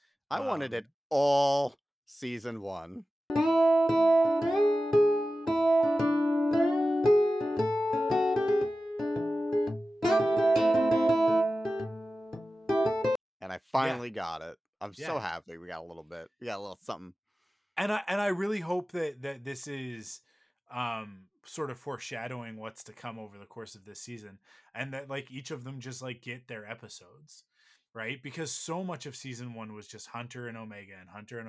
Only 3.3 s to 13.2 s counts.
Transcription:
3.36 E2 E4
3.89 E3 E4
4.25 D4
4.42 E2 G#4
4.93 E3 G#4
5.47 E2 E4
5.83 D4
5.99 E3 D4
6.51 E2 F4
6.73 F#4
7.04 E3 G#4
7.40 D4
7.57 A2 A4
7.93 C#4
8.10 E3 F#4
8.36 G4
8.48 G#4
8.61 E2
8.99 D4
9.16 E3
9.52 G#4
9.67 A2
10.02 A3 E4 G4
10.19 E3 E4 G4
10.37 E4 G4
10.55 A3 C4 E4
10.73 E2 C4 E4
10.91 C4 E4
11.09 E4
11.28 E3 A3
11.65 G4
11.79 A2
12.33 E3
12.69 E4 G4
12.85 E2 A4
13.04 C5

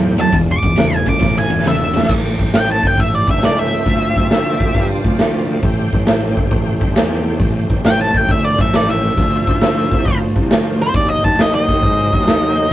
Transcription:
Already playing: E2 A2 F#3 A3 G4 C5
0.18 A2 F#3 A5, open hi-hat
0.32 E1 E2 B2 G#3 F4 D5, kick, open hi-hat
0.52 D6
0.63 E1 E2 B2, kick, open hi-hat
0.76 E1 E2 C#3, snare, open hi-hat
0.95 G#5
1.07 E1 E2 C#3 D6, kick, open hi-hat
1.19 A1 E2 B2, kick, snare
1.37 G#5, snare
1.50 E1 E2 B2
1.59 snare
1.64 E1 E2 C#3 E5, snare
1.94 E2 C#3, snare
2.03 snare
2.09 A1 A#3 G#4 C#5, kick, crash
2.23 A3 G4 C5
2.39 A1, kick
2.53 A1 G5, snare, open hi-hat
2.71 A5
2.83 G1, kick
2.87 G5
2.97 A1 E5, kick, open hi-hat
3.15 D5
3.28 G1 E5, kick
3.36 snare
3.41 C#2, snare, open hi-hat
3.45 D5
3.59 E5
3.86 D2 C4 F4 D5, kick, open hi-hat
4.16 D2, kick
4.30 D2, snare, open hi-hat
4.60 D2, kick
4.74 G2, kick, open hi-hat
5.04 D2, kick
5.18 D2, snare, open hi-hat
5.62 A1 A3 G4 C5, kick, open hi-hat
5.93 A1, kick
6.06 A1, snare, open hi-hat
6.37 G1, kick
6.51 A1, kick, open hi-hat
6.81 G1, kick
6.95 E2, snare, open hi-hat
7.40 A1, kick, open hi-hat
7.70 A1, kick
7.84 A1 G5, snare, open hi-hat
8.01 A5
8.14 A1 G5, kick
8.28 D2 E5, kick, open hi-hat
8.44 D5
8.59 A1 E5, kick, snare
8.73 A1 D5, snare, open hi-hat
8.90 E5
9.17 D2 F3 D4 C5, kick, open hi-hat
9.47 D2, kick
9.61 D2, snare, open hi-hat
9.92 C2, kick
10.05 D2, kick, open hi-hat
10.36 C2, kick
10.50 D2, snare, open hi-hat
10.82 C5
10.94 D#2 F#3 D#4 C5 D5, kick, open hi-hat
11.09 D#5
11.24 D#2 A5, kick
11.38 D#2 D#5, snare, open hi-hat
11.55 D#5
11.68 D#2, kick
11.83 G#2, kick, open hi-hat
12.13 D#2, kick
12.21 snare
12.27 D#2, snare, open hi-hat

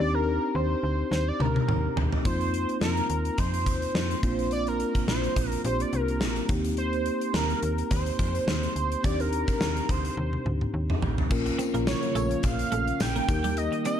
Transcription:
Already playing: C4
0.00 D#2 D4 D#4 G4 D5
0.14 A#4
0.55 D#2 C5
0.83 D2
1.11 D#2 C5, snare
1.28 D5
1.40 D2 A#4, high tom
1.56 high tom
1.68 D#2, mid tom
1.96 D#2, floor tom
2.13 floor tom
2.24 F2 A#3 C4 D#4 F4 C5, kick, closed hi-hat
2.41 closed hi-hat
2.54 closed hi-hat
2.69 closed hi-hat
2.81 F2 A#4, snare
2.97 closed hi-hat
3.10 D#2, closed hi-hat
3.25 closed hi-hat
3.38 F2 C5, kick, closed hi-hat
3.54 closed hi-hat
3.66 D#2, kick, closed hi-hat
3.82 closed hi-hat
3.95 F2, snare
4.11 closed hi-hat
4.22 A#1 A#3 C4 D4 F4, kick, closed hi-hat
4.39 closed hi-hat
4.51 D5, closed hi-hat
4.67 A#4, closed hi-hat
4.80 closed hi-hat
4.95 kick, closed hi-hat
5.08 A#1 C5, snare
5.24 closed hi-hat
5.36 A#1, kick, closed hi-hat
5.49 A#4, closed hi-hat
5.64 A#1 A#3 C4 D4 G4 C5, closed hi-hat
5.80 D5, closed hi-hat
5.93 C2 A#4, closed hi-hat
6.08 closed hi-hat
6.21 A#1, snare
6.36 closed hi-hat
6.48 D#2 A#3 C4 D#4 G4, kick, closed hi-hat
6.64 closed hi-hat
6.77 C5, closed hi-hat
6.93 closed hi-hat
7.06 closed hi-hat
7.21 closed hi-hat
7.34 D#2 A#4, snare
7.50 closed hi-hat
7.63 D#2, closed hi-hat
7.78 closed hi-hat
7.91 D#2 C5, kick, closed hi-hat
8.06 closed hi-hat
8.19 F2, kick, closed hi-hat
8.35 closed hi-hat
8.47 D#2, snare
8.63 closed hi-hat
8.76 D2, closed hi-hat
8.92 closed hi-hat
9.03 D#2 C4 D4 D#4 G4 D5, kick, closed hi-hat
9.20 A#4, closed hi-hat
9.33 closed hi-hat
9.48 kick, closed hi-hat
9.61 D#2, snare
9.77 closed hi-hat
9.89 D2 C5, kick, closed hi-hat
10.05 closed hi-hat
10.17 D#2, high tom
10.33 high tom
10.46 D2, mid tom
10.61 mid tom
10.74 D#2
10.90 mid tom
11.02 A1, floor tom
11.18 floor tom
11.29 A#1 C#3 F3 A#3 C#4 F4 A#4, kick, crash
11.46 muted clean electric guitar stroke, closed hi-hat
11.59 C4, closed hi-hat, tambourine
11.74 A#1 A#3, closed hi-hat
11.87 C#5, snare, tambourine
12.03 closed hi-hat
12.15 A#1 A3, closed hi-hat, tambourine
12.31 closed hi-hat
12.43 A#1 F5, kick, closed hi-hat, tambourine
12.59 closed hi-hat
12.72 A#1 A3, closed hi-hat
12.88 closed hi-hat
13.00 A#1 G5, snare, tambourine
13.16 A#3, closed hi-hat
13.28 D#2 D#3 G3 A#3 D#4 G4 A#4, muted clean electric guitar stroke, kick, closed hi-hat, tambourine
13.44 G3, closed hi-hat
13.57 D#5, closed hi-hat, tambourine
13.72 muted clean electric guitar stroke, closed hi-hat
13.85 C4 D#5, closed hi-hat, tambourine

